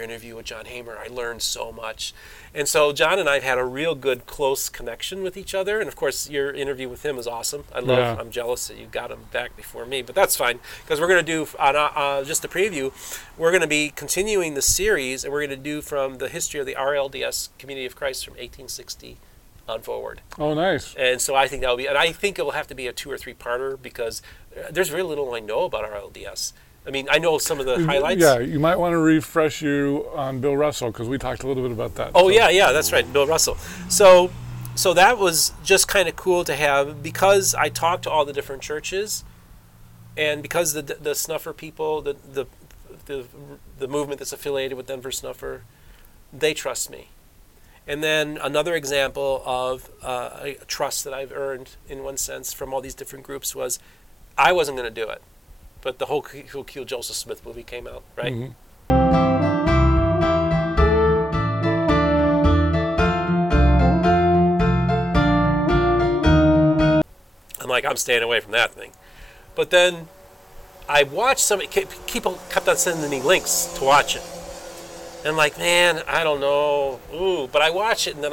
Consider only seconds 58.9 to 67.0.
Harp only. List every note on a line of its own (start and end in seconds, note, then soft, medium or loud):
58.90 59.11 E3 medium
59.13 59.40 E3 medium
59.41 59.66 E3 medium
59.67 59.95 E3 medium
59.97 60.21 E3 medium
60.22 60.51 E3 medium
60.52 60.76 E3 medium
60.77 61.06 E3 medium
61.07 61.32 E3 medium
61.33 61.61 E3 medium
61.63 61.88 E3 medium
61.89 62.18 E3 medium
62.19 62.43 E3 medium
62.44 62.72 E3 medium
62.73 63.02 E3 medium
62.98 63.26 F3 medium
63.27 63.51 F3 medium
63.52 63.79 F3 medium
63.80 64.04 F3 medium
64.05 64.33 F3 medium
64.34 64.58 F3 medium
64.60 64.88 F3 medium
64.89 65.19 F3 medium
65.15 65.44 D3 medium
65.45 65.69 D3 medium
65.71 65.98 D3 medium
65.99 66.29 D3 medium
66.25 66.54 D#3 loud
66.55 66.79 D#3 medium
66.80 67.02 D#3 medium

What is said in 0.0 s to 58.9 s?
interview with John Hamer. I learned so much." And so John and I have had a real good, close connection with each other. And of course, your interview with him is awesome. I love. Yeah. I'm jealous that you got him back before me, but that's fine because we're going to do on uh, uh, just a preview. We're going to be continuing the series, and we're going to do from the history of the RLDS Community of Christ from 1860 on forward. Oh, nice. And so I think that will be, and I think it will have to be a two or three parter because uh, there's very little I know about RLDS. I mean, I know some of the highlights. Yeah, you might want to refresh you on Bill Russell because we talked a little bit about that. Oh so. yeah, yeah, that's right, Bill Russell. So, so that was just kind of cool to have because I talked to all the different churches, and because the the snuffer people, the the the, the movement that's affiliated with Denver Snuffer, they trust me. And then another example of uh, a trust that I've earned in one sense from all these different groups was I wasn't going to do it. But the whole Who Killed Joseph Smith movie came out, right?